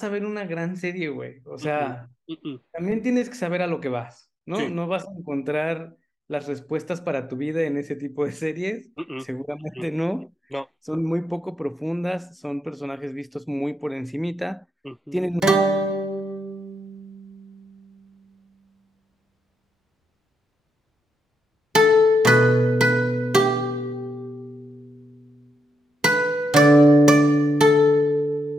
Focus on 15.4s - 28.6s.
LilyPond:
<<
  \new Staff \with { instrumentName = "Guzheng" } { \time 4/4 \tempo 4 = 55 g'2. r4 | r4. a'8 b'8 b'8 g'8. r16 | r4. b'8 d''8 d''8 a'8. r16 | }
  \new Staff \with { instrumentName = "Guzheng" } { \clef bass \time 4/4 <d g>2. r4 | r2 b,2~ | b,4 r4 d2 | }
>>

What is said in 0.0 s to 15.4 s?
a ver una gran serie, güey. O sea, uh -uh. Uh -uh. también tienes que saber a lo que vas, ¿no? Sí. No vas a encontrar las respuestas para tu vida en ese tipo de series. Seguramente no. no. Son muy poco profundas, son personajes vistos muy por encimita. Tienen